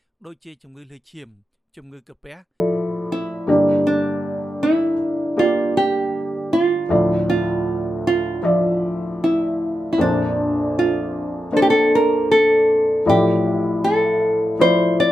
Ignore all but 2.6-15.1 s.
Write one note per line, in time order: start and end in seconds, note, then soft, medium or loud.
2.60 3.44 A2 soft
2.60 3.50 F3 medium
2.60 3.50 E4 medium
2.60 3.14 A4 medium
2.60 3.49 D5 medium
3.12 3.83 E4 medium
3.47 6.48 G2 soft
3.47 6.48 D3 soft
3.47 4.92 A#3 medium
3.47 4.92 G4 medium
3.47 4.93 D5 medium
3.87 4.62 D4 medium
4.63 5.41 E4 medium
5.37 6.82 A#3 medium
5.37 5.77 F4 medium
5.37 6.82 G4 medium
5.37 6.83 D5 medium
5.77 6.53 G4 medium
6.53 7.28 F4 medium
6.89 9.94 D2 soft
6.89 9.95 A2 medium
6.89 8.35 F3 medium
6.89 8.36 D5 medium
6.89 8.36 E5 medium
7.30 8.06 F4 medium
8.07 9.26 F4 medium
8.43 9.90 F3 medium
8.43 9.91 D5 medium
8.43 9.91 E5 medium
9.24 9.91 E4 medium
9.93 9.99 E4 medium
9.97 13.03 A#1 soft
9.97 13.03 F2 soft
9.97 11.45 A#3 medium
9.97 11.46 D4 soft
9.97 10.78 D4 medium
9.97 11.46 C5 medium
10.79 11.57 F4 medium
11.52 12.99 A#3 medium
11.52 12.99 D4 medium
11.52 12.99 C5 medium
11.57 11.59 A4 medium
11.62 11.68 G4 medium
11.70 11.92 A4 medium
11.95 12.31 A#4 medium
12.31 13.09 A4 medium
13.06 15.11 A1 soft
13.06 15.11 A2 soft
13.06 14.52 F3 medium
13.06 14.53 E4 medium
13.06 13.84 G4 medium
13.06 14.53 D5 medium
13.84 14.61 A4 medium
14.59 15.11 F3 medium
14.59 15.11 E4 medium
14.59 15.00 C5 medium
14.59 15.11 D5 medium
15.00 15.11 D5 medium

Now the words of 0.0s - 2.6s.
ដូចជាជំងឺលើឈាមជំងឺកាពះ